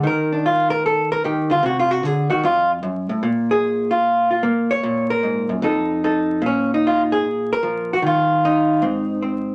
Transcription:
hollow-body jazz guitar
0.03 D#3 A#4
0.32 D4
0.46 F4
0.70 A#4
0.86 A4
1.12 A#4
1.24 D#3 G4
1.50 D3 F4
1.63 C3 F#4
1.79 F4
1.91 F#4
2.03 D3 G#4
2.30 D#3 F#4
2.43 F2 F4
2.83 F#2
3.09 A2
3.23 A#2
3.51 G#4
3.91 F4
4.31 F4
4.43 A#3
4.71 C#5
4.83 A#2
5.10 A#4
5.23 G#2
5.49 F#2
5.62 F2 D#4 A4
6.04 D#4 A4
6.42 A#2
6.46 C#4
6.74 D#4
6.87 F4
7.12 G#4
7.53 A#4
7.63 F3
7.93 F#4
8.02 D#3
8.06 F4
8.45 D#4
8.82 G#2 C4
9.22 C4

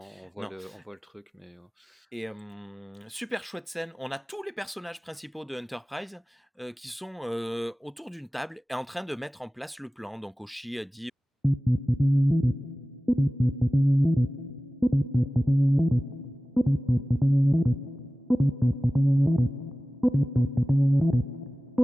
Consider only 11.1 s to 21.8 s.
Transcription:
tonewheel organ
11.44 C#3
11.66 B2
11.88 B2
12.00 C#3
12.31 E3
12.43 B2
13.08 B3
13.18 C#3
13.40 B2
13.61 B2
13.73 C#3
14.05 E3
14.16 B2
14.82 B3
14.93 C#3
15.14 B2
15.36 B2
15.47 C#3
15.79 E3
15.91 B2
16.56 B3
16.66 C#3
16.88 B2
17.10 B2
17.22 C#3
17.54 E3
17.65 B2
18.30 B3
18.40 C#3
18.62 B2
18.84 B2
18.95 C#3
19.27 E3
19.38 B2
20.03 B3
20.14 C#3
20.36 B2
20.57 B2
20.69 C#3
21.01 E3
21.13 B2
21.78 B3

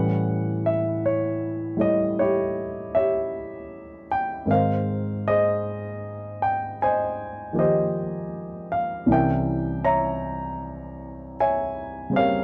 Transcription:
grand piano
Already playing: A2 E3 G3 C#4 B4 C#5 F#5
0.66 E5
1.06 C#5
1.77 G3 A3 E4 C#5
1.81 D#5
2.19 E4 G4 C#5
2.95 G4 C#5 E5
4.11 G5
4.46 G#2 D#3 G#3 C4 A#4
4.51 A#4 C5 F5
5.28 G#4 C5 D#5
6.42 G5
6.82 C5 D#5 G#5
7.53 D#3 F3 A#3 G4
7.59 G4 C5 D#5
8.72 F5
9.06 C2 C3 E3 C#4
9.11 A#4 E5 G5
9.85 C#5 E5 A#5
11.40 C#5 E5 G#5
12.10 C#3 G3 C4 G4
12.16 A#4 C#5 F5

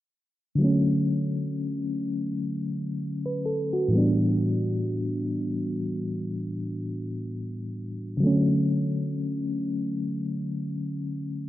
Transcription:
fm electric piano
0.55 D3 F#3
0.61 A3 C#4
3.26 B4
3.46 A4
3.73 F#4
3.88 A2 E3
3.93 G3 B3
3.98 D4
8.17 C#3 F#3
8.23 D3 A3 C#4

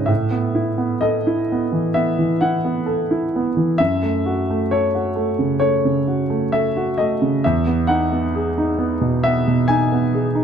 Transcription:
grand piano
Already playing: G#2 C#4 E4 G#4 B4 D#5
0.06 A2 E5
0.31 B3
0.55 E4
0.78 B3
1.01 A4 D#5
1.27 E4
1.52 B3
1.72 E3
1.94 B3 E5
2.19 E3
2.41 E4 F#5
2.65 B3
2.86 A4
3.11 E4
3.36 B3
3.57 E3
3.78 F#2 E5
4.02 A3
4.26 F#4
4.50 A3
4.71 A4 C#5
4.95 F#4
5.16 A3
5.39 C#3
5.60 A3 C#5
5.85 C#3
6.08 F#4
6.30 A3
6.52 A4 E5
6.77 F#4
6.98 A3 D#5
7.22 C#3
7.44 E2 E5
7.67 B3
7.87 D#4 F#5
8.12 B3
8.35 G#4
8.58 D#4
8.79 B3
9.01 B2
9.23 B3 E5
9.48 B2
9.68 D#4 G#5
9.92 B3
10.14 G#4
10.35 D#4

